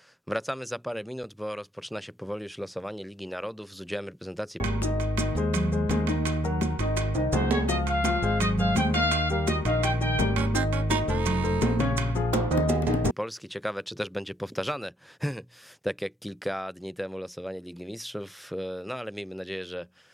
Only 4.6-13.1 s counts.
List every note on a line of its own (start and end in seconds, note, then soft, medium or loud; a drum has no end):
4.60 5.30 G#1 loud
4.60 4.76 G3 medium
4.60 4.76 G4 medium
4.60 4.76 A#4 medium
4.64 high bongo soft
4.64 high conga medium
4.64 high timbale loud
4.64 maracas soft
4.82 5.12 D#3 medium
4.82 5.12 D#4 medium
4.82 5.13 D#5 medium
4.82 high bongo medium
4.82 high conga soft
4.82 maracas medium
5.00 high bongo soft
5.00 high conga soft
5.00 high timbale medium
5.00 maracas soft
5.18 5.33 D#3 medium
5.18 5.33 D#4 medium
5.18 5.33 D#5 medium
5.18 high bongo medium
5.18 high conga medium
5.18 high timbale medium
5.18 maracas medium
5.35 5.86 D#2 medium
5.35 5.66 G#3 medium
5.35 5.66 G#4 medium
5.35 5.66 C5 medium
5.35 high bongo soft
5.35 maracas soft
5.54 high bongo medium
5.54 high conga soft
5.54 low conga medium
5.54 high timbale medium
5.54 maracas medium
5.72 5.87 G#3 medium
5.72 5.87 G#4 medium
5.72 5.87 C5 medium
5.72 high conga soft
5.72 maracas soft
5.89 6.73 D#2 loud
5.89 6.05 G#3 medium
5.89 6.05 G#4 medium
5.89 6.05 C5 medium
5.89 high bongo soft
5.89 low bongo medium
5.89 high conga medium
5.89 high timbale medium
5.89 maracas medium
6.07 6.37 D#3 medium
6.07 6.38 D#4 medium
6.07 6.38 D#5 medium
6.07 high bongo soft
6.07 high timbale medium
6.07 maracas soft
6.25 high bongo medium
6.25 high timbale medium
6.25 maracas medium
6.44 6.73 F#3 medium
6.44 6.74 F#4 medium
6.44 6.74 A#4 medium
6.44 high bongo soft
6.44 high conga soft
6.44 maracas soft
6.61 high bongo medium
6.61 high conga medium
6.61 high timbale medium
6.61 maracas medium
6.79 7.12 G#1 medium
6.79 7.09 D#3 medium
6.79 7.09 D#4 medium
6.79 7.10 D#5 medium
6.79 high bongo soft
6.79 high timbale medium
6.79 maracas soft
6.97 high bongo medium
6.97 high conga soft
6.97 high timbale loud
6.97 maracas medium
7.15 7.32 C2 medium
7.15 7.30 D#3 medium
7.15 7.30 D#4 medium
7.15 7.30 D#5 medium
7.15 high conga soft
7.15 high timbale medium
7.15 maracas soft
7.32 8.16 C#2 medium
7.32 7.63 F#3 medium
7.32 7.63 F#4 medium
7.32 7.63 G#4 medium
7.32 7.50 C5 medium
7.32 high bongo soft
7.32 low bongo medium
7.32 high conga medium
7.32 high timbale medium
7.32 maracas medium
7.50 7.59 C#5 medium
7.50 high bongo soft
7.50 high conga medium
7.50 low timbale medium
7.50 maracas soft
7.68 7.98 F3 medium
7.68 7.98 F4 medium
7.68 7.77 D#5 medium
7.68 7.99 F5 medium
7.68 high bongo medium
7.68 maracas medium
7.86 8.36 F5 loud
7.86 high bongo soft
7.86 high conga soft
7.86 high timbale medium
7.86 maracas soft
8.04 8.20 F3 medium
8.04 8.20 F4 medium
8.04 8.20 F5 medium
8.04 high bongo medium
8.04 high conga medium
8.04 high timbale medium
8.04 maracas medium
8.22 8.72 G#1 loud
8.22 8.52 G#3 medium
8.22 8.52 G#4 medium
8.22 8.52 C5 medium
8.22 high bongo soft
8.22 high conga soft
8.22 maracas soft
8.40 8.48 D#5 loud
8.40 high bongo medium
8.40 high conga soft
8.40 low conga medium
8.40 high timbale loud
8.40 maracas medium
8.58 8.73 G#3 medium
8.58 8.74 G#4 medium
8.58 8.74 C5 medium
8.58 8.76 F5 loud
8.58 high conga soft
8.58 low conga medium
8.58 maracas soft
8.75 9.60 D#2 medium
8.75 8.92 G#3 medium
8.75 8.92 G#4 medium
8.75 8.92 C5 medium
8.75 8.85 G5 loud
8.75 high bongo soft
8.75 low bongo medium
8.75 high conga medium
8.75 high timbale medium
8.75 maracas medium
8.94 9.24 D#3 medium
8.94 9.24 D#4 medium
8.94 9.24 D#5 medium
8.94 9.27 F5 loud
8.94 high bongo soft
8.94 high timbale medium
8.94 maracas soft
9.11 high bongo medium
9.11 high conga soft
9.11 high timbale loud
9.11 maracas medium
9.30 9.59 G3 medium
9.30 9.59 G4 medium
9.30 9.60 A#4 medium
9.30 9.47 F5 medium
9.30 high bongo soft
9.30 high conga soft
9.30 maracas soft
9.47 9.57 D#5 medium
9.47 high bongo medium
9.47 high conga loud
9.47 high timbale medium
9.47 maracas medium
9.65 10.15 A#1 medium
9.65 9.95 D#3 medium
9.65 9.95 D#4 medium
9.65 9.95 D#5 medium
9.65 9.83 F5 medium
9.65 high bongo soft
9.65 high conga soft
9.65 high timbale medium
9.65 maracas soft
9.83 9.92 G5 medium
9.83 high bongo medium
9.83 high conga soft
9.83 high timbale loud
9.83 maracas medium
10.01 10.16 D#3 medium
10.01 10.16 D#4 medium
10.01 10.16 D#5 medium
10.01 10.35 G5 loud
10.01 high conga soft
10.01 maracas soft
10.19 11.03 G#1 loud
10.19 10.48 G3 medium
10.19 10.48 G4 medium
10.19 10.49 A#4 medium
10.19 high bongo soft
10.19 low bongo medium
10.19 high conga medium
10.19 high timbale medium
10.19 maracas medium
10.36 10.45 C#4 medium
10.36 high bongo soft
10.36 high conga medium
10.36 high timbale medium
10.36 maracas soft
10.54 10.84 D#3 medium
10.54 10.63 C4 medium
10.54 10.84 D#4 medium
10.54 10.84 D#5 medium
10.54 high bongo medium
10.54 maracas medium
10.73 10.81 C#4 medium
10.73 high bongo soft
10.73 high conga soft
10.73 high timbale medium
10.73 maracas soft
10.90 11.05 D#3 medium
10.90 11.05 D#4 medium
10.90 10.99 D#4 loud
10.90 11.05 D#5 medium
10.90 high bongo medium
10.90 high conga medium
10.90 high timbale medium
10.90 maracas medium
11.08 11.58 F1 loud
11.08 11.38 A3 medium
11.08 11.77 D#4 loud
11.08 11.38 A4 medium
11.08 11.38 C5 medium
11.08 high bongo soft
11.08 high conga soft
11.08 maracas soft
11.26 high bongo medium
11.26 high conga soft
11.26 low conga medium
11.26 high timbale loud
11.26 maracas medium
11.44 11.59 A3 medium
11.44 11.59 A4 medium
11.44 11.59 C5 medium
11.44 high conga soft
11.44 low conga medium
11.44 maracas soft
11.61 12.46 A#1 loud
11.61 11.77 A3 medium
11.61 11.77 A4 medium
11.61 11.77 C5 medium
11.61 high bongo soft
11.61 low bongo medium
11.61 high conga medium
11.61 high timbale medium
11.61 low timbale medium
11.61 maracas medium
11.79 12.09 C#3 medium
11.79 12.09 C#4 loud
11.79 12.10 C#5 medium
11.79 high bongo soft
11.79 high timbale medium
11.79 maracas soft
11.97 high bongo medium
11.97 high conga soft
11.97 high timbale loud
11.97 maracas medium
12.15 12.45 F3 medium
12.15 12.45 F4 medium
12.15 12.46 G#4 medium
12.15 high bongo soft
12.15 high conga soft
12.15 maracas soft
12.33 high bongo loud
12.33 high conga loud
12.33 high timbale loud
12.33 maracas medium
12.51 12.84 D#2 medium
12.51 12.81 D#3 medium
12.51 12.81 D#4 medium
12.51 12.81 D#5 loud
12.51 high conga soft
12.51 high timbale medium
12.51 maracas soft
12.57 low bongo medium
12.69 high bongo loud
12.69 low timbale medium
12.69 maracas medium
12.82 high bongo medium
12.87 13.04 A#1 medium
12.87 13.02 D#3 medium
12.87 13.02 D#4 medium
12.87 13.03 D#5 medium
12.87 high conga soft
12.87 low timbale medium
12.87 maracas soft
12.94 low bongo medium
13.05 13.11 G#1 loud
13.05 13.11 G3 medium
13.05 13.11 G4 medium
13.05 13.11 A#4 medium
13.05 low bongo medium
13.05 high conga medium
13.05 low timbale medium
13.05 maracas medium